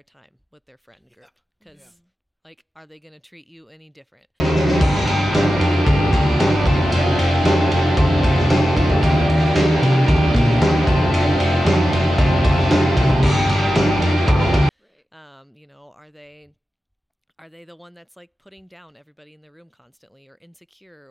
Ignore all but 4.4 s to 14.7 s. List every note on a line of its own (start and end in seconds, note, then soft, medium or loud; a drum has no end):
4.40 4.82 D#2 medium
4.40 4.80 D#3 medium
4.40 4.77 C4 medium
4.40 4.80 D#4 medium
4.40 4.77 G4 medium
4.40 4.78 C5 loud
4.40 snare medium
4.55 snare medium
4.68 snare medium
4.79 5.02 G1 medium
4.79 5.04 G3 loud
4.79 5.28 D4 loud
4.79 5.04 D4 loud
4.79 5.29 G4 medium
4.79 5.05 G4 medium
4.79 5.30 A#4 medium
4.79 5.06 A#4 loud
4.79 kick loud
4.79 crash loud
5.05 5.27 G1 medium
5.05 5.30 G3 medium
5.05 5.31 D4 medium
5.05 5.32 G4 medium
5.05 5.32 A#4 medium
5.05 ride medium
5.32 5.54 G1 loud
5.32 5.57 G3 medium
5.32 5.81 D4 medium
5.32 5.57 D4 medium
5.32 5.81 G4 medium
5.32 5.58 G4 medium
5.32 5.58 A#4 medium
5.32 5.82 C5 medium
5.32 snare loud
5.32 ride loud
5.58 5.81 F2 loud
5.58 5.83 G3 medium
5.58 5.83 D4 loud
5.58 5.84 G4 loud
5.58 5.84 A#4 loud
5.58 ride medium
5.84 6.07 G1 loud
5.84 6.10 G3 medium
5.84 6.34 D4 medium
5.84 6.11 D4 medium
5.84 6.34 G4 medium
5.84 6.11 G4 loud
5.84 6.34 A4 loud
5.84 6.12 A#4 loud
5.84 kick loud
5.84 ride loud
6.11 6.34 D2 medium
6.11 6.37 G3 loud
6.11 6.38 D4 medium
6.11 6.38 G4 medium
6.11 6.39 A#4 loud
6.11 kick medium
6.11 ride medium
6.37 6.66 G1 loud
6.37 6.63 G3 medium
6.37 6.64 D4 loud
6.37 6.65 G4 medium
6.37 6.64 G4 medium
6.37 6.65 A#4 loud
6.37 6.64 A#4 medium
6.37 snare loud
6.37 ride loud
6.64 6.87 F1 medium
6.64 6.88 F3 medium
6.64 6.89 A3 loud
6.64 7.38 C4 loud
6.64 6.89 C4 loud
6.64 7.38 F4 medium
6.64 6.90 F4 loud
6.64 7.39 A4 loud
6.64 6.91 A4 loud
6.64 kick medium
6.64 ride medium
6.89 7.13 F1 loud
6.89 7.16 F3 medium
6.89 7.17 A3 medium
6.89 7.17 C4 loud
6.89 7.17 F4 loud
6.89 7.18 A4 loud
6.89 ride loud
7.17 7.39 F1 medium
7.17 7.42 F3 medium
7.17 7.43 A3 medium
7.17 7.43 C4 medium
7.17 7.43 F4 medium
7.17 7.44 A4 medium
7.17 ride medium
7.43 7.65 F2 loud
7.43 7.68 F3 loud
7.43 7.70 A3 medium
7.43 7.93 C4 medium
7.43 7.70 C4 medium
7.43 7.71 F4 medium
7.43 7.93 F4 medium
7.43 7.71 A4 medium
7.43 7.94 A4 medium
7.43 snare loud
7.43 ride loud
7.70 7.92 F1 medium
7.70 7.94 F3 medium
7.70 7.96 A3 medium
7.70 7.96 C4 loud
7.70 7.96 F4 loud
7.70 7.97 A4 medium
7.70 ride medium
7.95 8.18 F1 loud
7.95 8.21 F3 loud
7.95 8.22 A3 loud
7.95 8.45 C4 medium
7.95 8.22 C4 loud
7.95 8.45 F4 medium
7.95 8.23 F4 medium
7.95 8.23 A4 loud
7.95 8.46 C5 loud
7.95 kick loud
7.95 ride loud
8.22 8.45 F1 medium
8.22 8.47 F3 medium
8.22 8.48 A3 medium
8.22 8.48 C4 medium
8.22 8.48 F4 loud
8.22 8.48 A4 loud
8.22 kick medium
8.22 ride medium
8.38 snare soft
8.48 8.70 F1 medium
8.48 8.73 F3 medium
8.48 8.74 A3 medium
8.48 8.98 C4 loud
8.48 8.74 C4 medium
8.48 8.75 F4 medium
8.48 8.98 F4 medium
8.48 8.75 A4 loud
8.48 8.99 A4 loud
8.48 snare loud
8.48 ride loud
8.74 8.97 F2 medium
8.74 9.00 F3 medium
8.74 9.00 A3 medium
8.74 9.00 C4 medium
8.74 9.01 F4 loud
8.74 9.01 A4 loud
8.74 kick medium
8.74 ride medium
8.90 kick medium
9.01 9.24 D#2 medium
9.01 9.26 D#3 medium
9.01 9.26 G3 loud
9.01 9.26 A#3 loud
9.01 9.51 D#4 medium
9.01 9.27 G4 medium
9.01 9.51 G4 medium
9.01 9.27 A#4 loud
9.01 9.52 A#4 loud
9.01 kick loud
9.01 ride loud
9.27 9.49 D#2 medium
9.27 9.51 D#3 medium
9.27 9.53 G3 medium
9.27 9.52 A#3 medium
9.27 9.53 G4 loud
9.27 9.54 A#4 medium
9.27 ride medium
9.53 9.75 D#2 loud
9.53 9.78 D#3 medium
9.53 9.79 G3 medium
9.53 9.79 A#3 medium
9.53 10.03 D#4 medium
9.53 9.80 G4 medium
9.53 10.04 G4 medium
9.53 10.04 A4 loud
9.53 9.80 A#4 loud
9.53 snare loud
9.53 ride loud
9.79 10.02 C3 loud
9.79 10.04 D#3 medium
9.79 10.06 G3 loud
9.79 10.05 A#3 medium
9.79 10.05 G4 medium
9.79 10.06 A#4 loud
9.79 ride medium
10.06 10.29 D#2 loud
10.06 10.30 D#3 medium
10.06 10.31 G3 loud
10.06 10.30 A#3 loud
10.06 10.56 D#4 loud
10.06 10.32 G4 loud
10.06 10.57 G4 medium
10.06 10.32 A#4 loud
10.06 10.57 A#4 medium
10.06 kick loud
10.06 ride loud
10.31 10.55 A#2 medium
10.31 10.57 D#3 medium
10.31 10.57 G3 medium
10.31 10.57 A#3 loud
10.31 10.58 G4 medium
10.31 10.58 A#4 loud
10.31 kick medium
10.36 ride medium
10.58 10.81 D#2 medium
10.58 10.84 D#3 medium
10.58 10.84 G3 medium
10.58 10.84 A#3 medium
10.58 10.86 D#4 loud
10.58 10.86 G4 medium
10.58 10.84 G4 medium
10.58 10.84 A#4 medium
10.58 10.86 A#4 loud
10.58 ride loud
10.62 snare loud
10.84 11.08 F1 medium
10.84 11.09 F3 medium
10.84 11.09 A3 medium
10.84 11.10 C4 loud
10.84 11.10 F4 loud
10.84 11.59 F4 loud
10.84 11.59 A4 medium
10.84 11.11 A4 loud
10.84 11.59 C5 loud
10.84 kick loud
10.84 ride medium
11.11 11.33 F1 medium
11.11 11.36 F3 medium
11.11 11.36 A3 medium
11.11 11.37 C4 medium
11.11 11.38 F4 loud
11.11 11.38 A4 medium
11.11 ride loud
11.37 11.60 F1 medium
11.37 11.63 F3 medium
11.37 11.63 A3 medium
11.37 11.64 C4 medium
11.37 11.65 F4 medium
11.37 11.65 A4 medium
11.37 ride medium
11.64 11.86 F2 loud
11.64 11.90 F3 medium
11.64 11.91 A3 loud
11.64 11.91 C4 medium
11.64 12.13 F4 medium
11.64 11.91 F4 medium
11.64 12.14 A4 medium
11.64 11.92 A4 loud
11.64 12.14 C5 medium
11.64 snare loud
11.64 ride loud
11.92 12.13 F1 loud
11.92 12.16 F3 medium
11.92 12.17 A3 medium
11.92 12.17 C4 medium
11.92 12.17 F4 medium
11.92 12.18 A4 loud
11.92 ride medium
12.16 12.39 F1 loud
12.16 12.42 F3 loud
12.16 12.42 A3 medium
12.16 12.43 C4 loud
12.16 12.65 F4 loud
12.16 12.44 F4 loud
12.16 12.66 A4 medium
12.16 12.44 A4 loud
12.16 12.66 C5 loud
12.16 kick loud
12.16 ride loud
12.43 12.65 F1 medium
12.43 12.68 F3 medium
12.43 12.69 A3 loud
12.43 12.69 C4 medium
12.43 12.70 F4 loud
12.43 12.70 A4 loud
12.43 kick loud
12.43 ride medium
12.58 snare soft
12.69 12.91 F1 medium
12.69 12.95 F3 medium
12.69 12.96 A3 medium
12.69 12.96 C4 medium
12.69 13.19 F4 medium
12.69 12.96 F4 loud
12.69 13.19 A4 medium
12.69 12.97 A4 medium
12.69 13.19 C5 loud
12.69 snare loud
12.69 ride loud
12.96 13.18 C2 medium
12.96 13.21 F3 loud
12.96 13.21 A3 medium
12.96 13.21 C4 medium
12.96 13.22 F4 loud
12.96 13.22 A4 loud
12.96 kick medium
12.96 ride medium
13.10 kick medium
13.22 13.44 G1 medium
13.22 13.48 G3 loud
13.22 13.48 D4 medium
13.22 13.71 G4 medium
13.22 13.48 G4 medium
13.22 13.49 A#4 medium
13.22 13.72 A#4 medium
13.22 13.72 D5 loud
13.22 kick loud
13.22 crash loud
13.48 13.69 G1 medium
13.48 13.73 G3 medium
13.48 13.74 D4 medium
13.48 13.74 G4 medium
13.48 13.75 A#4 medium
13.48 ride medium
13.73 13.96 G1 loud
13.73 13.99 G3 medium
13.73 14.00 D4 medium
13.73 14.22 G4 medium
13.73 14.00 G4 medium
13.73 14.23 A#4 medium
13.73 14.00 A#4 medium
13.73 14.24 D5 loud
13.73 snare loud
13.73 ride loud
14.00 14.22 F2 medium
14.00 14.25 G3 medium
14.00 14.26 D4 medium
14.00 14.26 G4 medium
14.00 14.27 A#4 loud
14.00 ride medium
14.25 14.48 G1 loud
14.25 14.51 G3 medium
14.25 14.52 D4 loud
14.25 14.69 G4 medium
14.25 14.53 G4 loud
14.25 14.69 A#4 medium
14.25 14.53 A#4 loud
14.25 14.69 D5 loud
14.25 kick loud
14.25 ride loud
14.52 14.69 D2 medium
14.52 14.69 G3 medium
14.52 14.69 D4 medium
14.52 14.69 G4 medium
14.52 14.69 A#4 loud
14.52 kick medium
14.52 ride medium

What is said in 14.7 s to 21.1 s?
Right. Um, you know, are they are they the one that's like putting down everybody in the room constantly or insecure